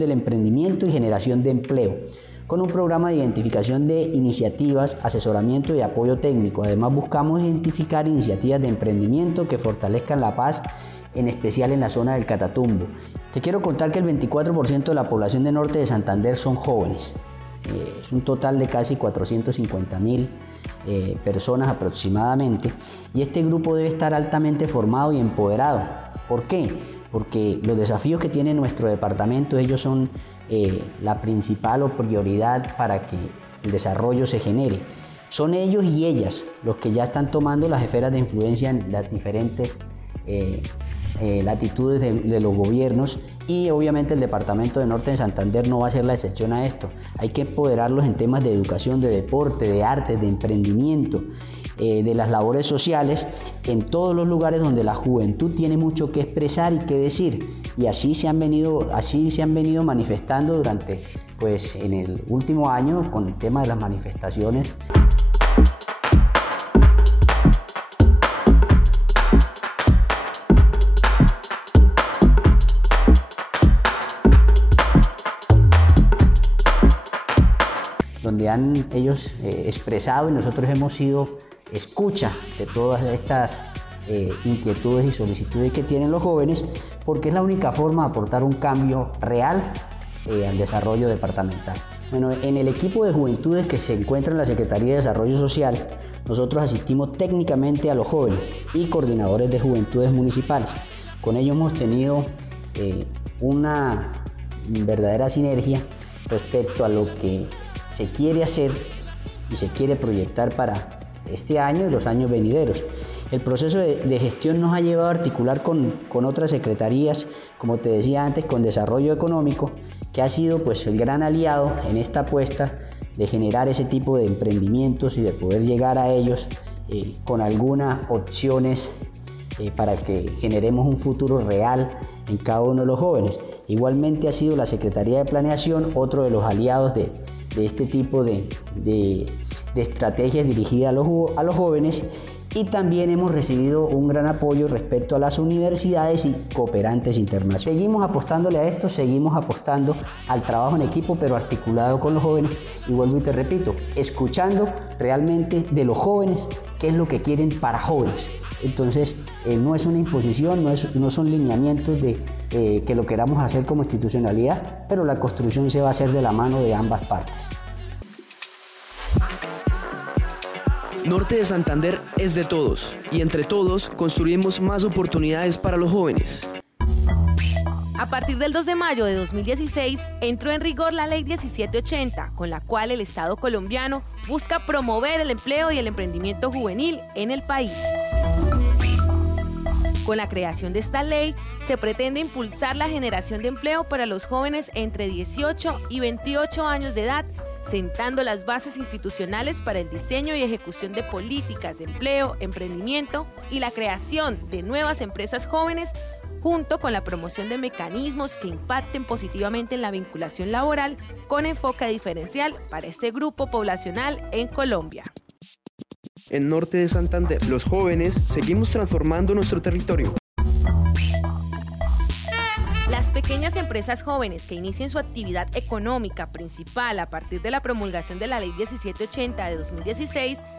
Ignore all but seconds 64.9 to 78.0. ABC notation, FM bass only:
X:1
M:4/4
L:1/16
Q:"Swing 16ths" 1/4=128
K:Ephr
V:1 name="FM bass" clef=bass
E,,,4- E,,, B,,, z4 E,,, z4 A,,,- | A,,,4- A,,, E,,, z4 D,, z3 A,,, z | D,,,4- D,,, A,,, z4 D,,, z4 G,,,- | G,,,4- G,,, D,,, z4 B,,, z3 G,,, z |
E,,,4- E,,, B,,, z4 E,,, z4 A,,,- | A,,,4- A,,, E,,, z4 A,, E,,3 E,,, z | D,,,4- D,,, A,,, z4 D,,, z4 z |]